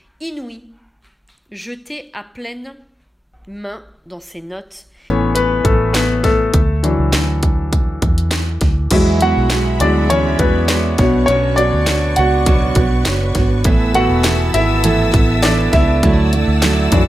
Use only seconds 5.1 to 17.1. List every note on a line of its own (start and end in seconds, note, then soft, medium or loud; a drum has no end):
5.10 5.61 A1 medium
5.10 5.90 E3 soft
5.10 5.64 A3 soft
5.10 5.36 B3 medium
5.10 5.32 C#4 medium
5.10 5.35 B4 medium
5.10 5.37 C#5 medium
5.35 5.63 B3 medium
5.35 5.66 B4 medium
5.35 closed hi-hat medium
5.64 6.50 A1 medium
5.64 5.93 A3 medium
5.64 5.95 A4 medium
5.64 kick medium
5.64 closed hi-hat medium
5.93 6.22 B3 medium
5.93 6.24 B4 medium
5.93 snare medium
5.93 clap medium
5.93 closed hi-hat medium
6.23 8.58 A3 medium
6.23 8.57 A4 medium
6.23 kick medium
6.23 snare soft
6.23 closed hi-hat medium
6.54 6.95 D2 medium
6.54 kick medium
6.54 closed hi-hat medium
6.83 7.23 E3 soft
6.83 7.23 F#3 soft
6.83 7.23 D4 medium
6.83 closed hi-hat medium
6.98 7.12 C#2 medium
7.13 7.98 D2 medium
7.13 snare medium
7.13 clap medium
7.13 closed hi-hat medium
7.43 kick medium
7.43 closed hi-hat medium
7.73 kick medium
7.73 closed hi-hat medium
8.02 8.58 E2 medium
8.02 kick medium
8.02 closed hi-hat soft
8.18 closed hi-hat soft
8.31 snare loud
8.31 clap medium
8.31 closed hi-hat medium
8.61 8.89 D2 medium
8.61 kick medium
8.61 snare soft
8.61 closed hi-hat medium
8.91 9.21 E2 medium
8.91 9.33 E2 loud
8.91 9.21 E3 medium
8.91 9.31 F#3 soft
8.91 9.21 G#3 medium
8.91 9.31 G#3 soft
8.91 9.21 B3 medium
8.91 9.31 E4 medium
8.91 9.19 E4 medium
8.91 9.20 F#4 medium
8.91 10.98 G#4 medium
8.91 10.98 E5 medium
8.91 13.63 F#5 medium
8.91 10.98 B5 medium
8.91 kick loud
8.91 closed hi-hat medium
8.91 crash medium
9.21 9.48 G#3 soft
9.21 9.50 B3 soft
9.21 9.51 E4 medium
9.21 9.51 F#4 medium
9.21 9.77 F#4 medium
9.21 9.83 F#5 medium
9.21 closed hi-hat medium
9.37 9.78 B1 medium
9.50 9.80 G#3 medium
9.50 9.80 B3 medium
9.50 9.79 E4 medium
9.50 9.80 F#4 medium
9.50 snare medium
9.50 clap medium
9.50 closed hi-hat medium
9.80 10.36 D2 medium
9.80 10.07 F#3 soft
9.80 10.07 G#3 soft
9.80 10.09 G#3 soft
9.80 10.10 B3 soft
9.80 10.09 D4 medium
9.80 10.10 E4 soft
9.80 10.07 E4 soft
9.80 10.10 F#4 soft
9.80 10.11 D5 medium
9.80 closed hi-hat medium
10.09 10.39 E2 medium
10.09 10.40 E3 medium
10.09 10.40 G#3 medium
10.09 10.40 B3 medium
10.09 10.38 C#4 medium
10.09 10.39 E4 medium
10.09 10.40 F#4 medium
10.09 10.40 C#5 medium
10.09 closed hi-hat medium
10.39 10.95 E2 medium
10.39 10.67 G#3 soft
10.39 10.97 B3 medium
10.39 10.69 B3 soft
10.39 10.69 E4 medium
10.39 10.70 F#4 soft
10.39 11.31 B4 medium
10.39 kick medium
10.39 closed hi-hat medium
10.68 10.99 G#3 medium
10.68 10.99 B3 medium
10.68 10.99 E4 medium
10.68 10.99 F#4 medium
10.68 snare loud
10.68 clap medium
10.68 closed hi-hat medium
10.98 11.27 B1 medium
10.98 13.32 B2 medium
10.98 13.32 B3 soft
10.98 11.29 B3 soft
10.98 13.63 D4 medium
10.98 11.29 D4 soft
10.98 11.29 F#4 soft
10.98 15.99 B4 medium
10.98 11.29 C#5 medium
10.98 11.24 C#5 medium
10.98 13.64 C#6 medium
10.98 kick loud
10.98 snare soft
10.98 closed hi-hat medium
11.26 11.70 B1 loud
11.26 11.58 B2 medium
11.26 11.59 F#3 medium
11.26 11.59 B3 medium
11.26 11.56 C#4 medium
11.26 11.58 C#5 medium
11.26 closed hi-hat medium
11.30 11.58 D4 medium
11.30 11.57 F#4 medium
11.30 11.56 C#5 medium
11.56 11.85 B3 soft
11.56 12.14 D4 medium
11.56 11.86 D4 medium
11.56 11.87 F#4 medium
11.56 11.87 C#5 medium
11.56 12.18 D5 medium
11.56 closed hi-hat medium
11.73 12.14 D2 medium
11.86 12.17 B3 medium
11.86 12.17 D4 medium
11.86 12.17 F#4 medium
11.86 12.16 C#5 medium
11.86 snare medium
11.86 clap medium
11.86 closed hi-hat medium
12.16 12.73 C#2 medium
12.16 12.46 B3 soft
12.16 12.47 D4 soft
12.16 12.47 F#4 soft
12.16 13.33 F#4 medium
12.16 12.47 C#5 soft
12.16 13.32 F#5 medium
12.16 closed hi-hat medium
12.46 12.77 B2 medium
12.46 12.77 F#3 medium
12.46 12.77 B3 medium
12.46 12.77 D4 medium
12.46 12.76 F#4 medium
12.46 12.75 C#5 medium
12.46 kick medium
12.46 closed hi-hat medium
12.75 13.04 B1 medium
12.75 13.05 B3 soft
12.75 13.05 D4 soft
12.75 13.07 F#4 soft
12.75 13.06 C#5 medium
12.75 kick medium
12.75 closed hi-hat medium
13.05 13.34 F#1 medium
13.05 13.36 B3 medium
13.05 13.36 D4 medium
13.05 13.35 F#4 medium
13.05 13.34 C#5 medium
13.05 snare loud
13.05 clap medium
13.05 closed hi-hat medium
13.35 13.63 G#1 medium
13.35 13.65 B3 soft
13.35 13.66 D4 medium
13.35 13.66 F#4 soft
13.35 13.66 C#5 medium
13.35 kick medium
13.35 snare soft
13.35 closed hi-hat medium
13.64 14.07 A1 loud
13.64 13.95 A2 medium
13.64 13.95 E3 medium
13.64 13.96 B3 medium
13.64 13.95 E4 medium
13.64 13.93 A4 medium
13.64 16.00 E5 medium
13.64 16.00 A5 medium
13.64 16.00 E6 medium
13.64 kick loud
13.64 closed hi-hat medium
13.94 15.98 E3 soft
13.94 15.99 A3 soft
13.94 15.99 B3 medium
13.94 14.25 B3 medium
13.94 14.25 E4 medium
13.94 14.51 F#4 medium
13.94 14.25 A4 medium
13.94 14.51 F#5 loud
13.94 closed hi-hat medium
14.10 14.51 E1 medium
14.24 14.55 E3 medium
14.24 14.55 B3 medium
14.24 14.55 E4 medium
14.24 14.53 A4 medium
14.24 snare loud
14.24 clap medium
14.24 closed hi-hat medium
14.54 15.10 G#1 medium
14.54 14.84 B3 soft
14.54 15.33 E4 medium
14.54 14.84 E4 soft
14.54 14.84 A4 soft
14.54 15.32 E5 loud
14.54 closed hi-hat medium
14.84 15.14 A2 medium
14.84 15.14 E3 medium
14.84 15.14 B3 medium
14.84 15.14 E4 medium
14.84 15.12 A4 medium
14.84 closed hi-hat medium
15.13 15.69 A1 medium
15.13 15.43 B3 soft
15.13 15.44 E4 medium
15.13 15.43 A4 medium
15.13 kick loud
15.13 clap medium
15.13 closed hi-hat medium
15.34 15.43 E5 medium
15.43 15.73 E3 medium
15.43 15.74 B3 medium
15.43 15.71 D4 medium
15.43 15.74 E4 medium
15.43 15.72 A4 medium
15.43 15.71 D5 medium
15.43 snare loud
15.43 clap medium
15.43 closed hi-hat medium
15.73 16.01 C#2 medium
15.73 16.04 B3 soft
15.73 17.08 E4 medium
15.73 16.04 E4 soft
15.73 16.03 A4 medium
15.73 17.08 E5 medium
15.73 kick medium
15.73 snare soft
15.73 closed hi-hat medium
16.03 16.44 D2 loud
16.03 16.33 D3 medium
16.03 16.33 F#3 medium
16.03 16.34 A3 medium
16.03 16.34 D4 medium
16.03 16.32 E4 medium
16.03 17.08 D5 medium
16.03 17.08 F#5 medium
16.03 17.08 A5 medium
16.03 17.08 E6 medium
16.03 kick loud
16.03 closed hi-hat medium
16.33 16.63 A3 soft
16.33 16.63 D4 medium
16.33 16.63 E4 medium
16.33 closed hi-hat medium
16.48 16.89 D2 medium
16.62 16.92 F#3 medium
16.62 16.93 A3 medium
16.62 16.93 D4 medium
16.62 16.91 E4 medium
16.62 snare loud
16.62 clap medium
16.62 closed hi-hat medium
16.92 17.08 F#2 medium
16.92 17.08 E3 soft
16.92 17.08 F#3 soft
16.92 17.08 A3 soft
16.92 17.08 D4 medium
16.92 kick medium
16.92 closed hi-hat medium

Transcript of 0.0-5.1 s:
inouïe, jetée à pleine main dans ses notes,